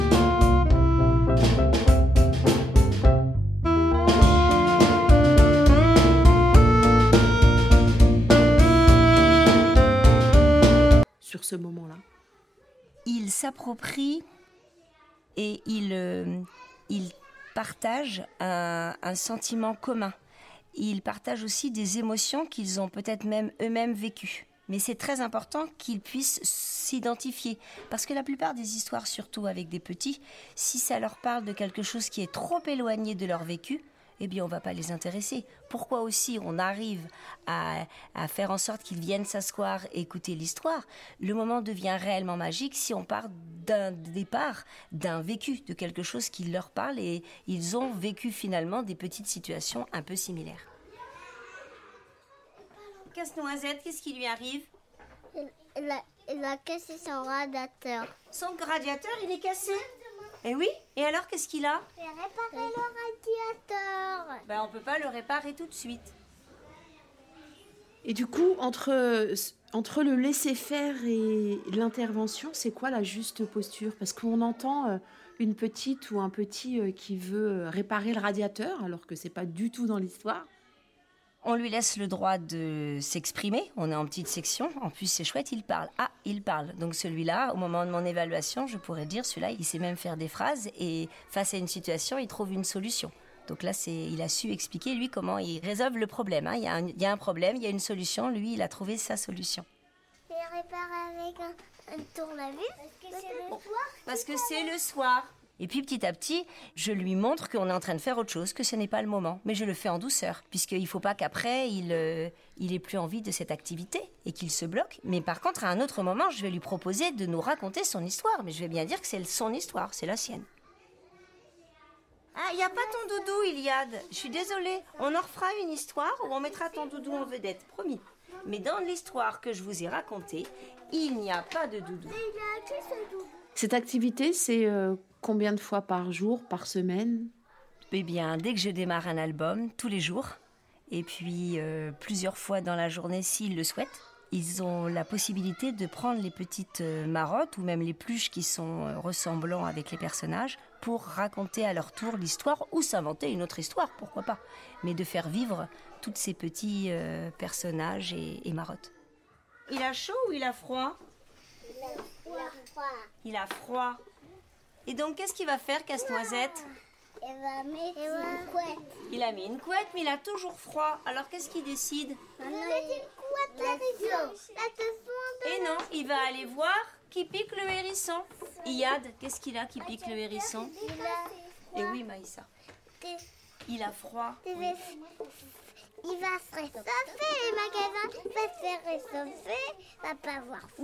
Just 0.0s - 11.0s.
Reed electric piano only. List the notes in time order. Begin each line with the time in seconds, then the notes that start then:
Already playing: A#2
0.10 A#3 F4 D5
0.39 A#3 F4 D5
0.69 C3 C4 G4 E5
0.98 C4 G4 E5
1.27 C4 G4 E5
1.57 C4 G4 E5
1.86 C3 C4 G4 E5
2.15 C4 G4 E5
2.44 C4 G4 A4
2.74 C4 G4 A4
3.03 C4 G4 E5
3.76 G4 E5
3.91 A#4 G5
4.06 G4 E5
4.19 D3 A3 D4 F4 D5
4.48 A3 D4 F4 D5
4.78 A3 D4 F4 D5
5.08 A3 D4 F4 F5
5.36 A3 D4 F4 A4
5.66 A3 D4 F4 D5
5.95 A3 D4 F4 D5
6.24 A3 D4 F4 A4
6.53 A#3 D4 F4 D5
6.83 A#3 D4 F4 D5
7.12 A#3 D4 F4 D5
7.42 A#3 D4 F4 D5
7.70 A#3 D4 F4 D5
8.00 A#3 D4 F4 D5
8.29 A#3 D4 F4 D5
8.58 A#3 D4 F4 D5
8.87 A#2 A#3 D4 G4 D5
9.16 A#3 D4 G4 D5
9.45 A#3 D4 G4 A#4
9.74 A#3 D4 G4 E5
10.04 A#3 D4 G4 A4
10.33 A#3 D4 G4 D5
10.60 A#3 D4 G4 A4
10.90 A#3 D4 G4 E5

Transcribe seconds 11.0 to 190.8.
sur ce moment-là? Il s'approprie et il, euh, il partage un, un sentiment commun. Il partage aussi des émotions qu'ils ont peut-être même eux-mêmes vécues. Mais c'est très important qu'ils puissent s'identifier. Parce que la plupart des histoires, surtout avec des petits, si ça leur parle de quelque chose qui est trop éloigné de leur vécu, eh bien, on va pas les intéresser. Pourquoi aussi on arrive à, à faire en sorte qu'ils viennent s'asseoir et écouter l'histoire? Le moment devient réellement magique si on part d'un départ, d'un vécu, de quelque chose qui leur parle et ils ont vécu finalement des petites situations un peu similaires. Casse-noisette, qu'est-ce qui lui arrive? Il, il a, il a cassé son radiateur. Son radiateur, il est cassé? Eh oui Et alors, qu'est-ce qu'il a? J'ai réparé le radiateur. Ben, on peut pas le réparer tout de suite. Et du coup, entre, entre le laisser-faire et l'intervention, c'est quoi la juste posture? Parce qu'on entend euh, une petite ou un petit euh, qui veut euh, réparer le radiateur, alors que c'est pas du tout dans l'histoire. On lui laisse le droit de s'exprimer. On est en petite section. En plus, c'est chouette, il parle. Ah, il parle. Donc celui-là, au moment de mon évaluation, je pourrais dire, celui-là, il sait même faire des phrases et face à une situation, il trouve une solution. Donc là, c'est, il a su expliquer, lui, comment il résolve le problème. hein. Il, y a un, il y a un problème, il y a une solution. Lui, il a trouvé sa solution. J'ai réparé avec un, un tournevis. Parce que c'est le soir. Parce que c'est le soir. Et puis petit à petit, je lui montre qu'on est en train de faire autre chose, que ce n'est pas le moment. Mais je le fais en douceur, puisqu'il ne faut pas qu'après, il, euh, il ait plus envie de cette activité et qu'il se bloque. Mais par contre, à un autre moment, je vais lui proposer de nous raconter son histoire. Mais je vais bien dire que c'est son histoire, c'est la sienne. Ah, il n'y a pas ton doudou, Iliade. Je suis désolée. On en refera une histoire où on mettra ton doudou en vedette, promis. Mais dans l'histoire que je vous ai racontée, il n'y a pas de doudou. Il a qui ce doudou Cette activité, c'est euh, combien de fois par jour, par semaine? Eh bien, dès que je démarre un album, tous les jours, et puis euh, plusieurs fois dans la journée s'ils le souhaitent, ils ont la possibilité de prendre les petites euh, marottes ou même les pluches qui sont ressemblants avec les personnages pour raconter à leur tour l'histoire ou s'inventer une autre histoire, pourquoi pas, mais de faire vivre tous ces petits euh, personnages et, et marottes. Il a chaud ou il a froid? Il a froid. Il a froid. Et donc, qu'est-ce qu'il va faire, Casse-Noisette Il va mettre une couette. Il a mis une couette, mais il a toujours froid. Alors, qu'est-ce qu'il décide il... Et non, il va aller voir qui pique le hérisson. Iyad, qu'est-ce qu'il a qui pique le hérisson Et oui, Maïssa. Il a froid. Il va se réchauffer, les magasins va se faire réchauffer, va pas avoir froid.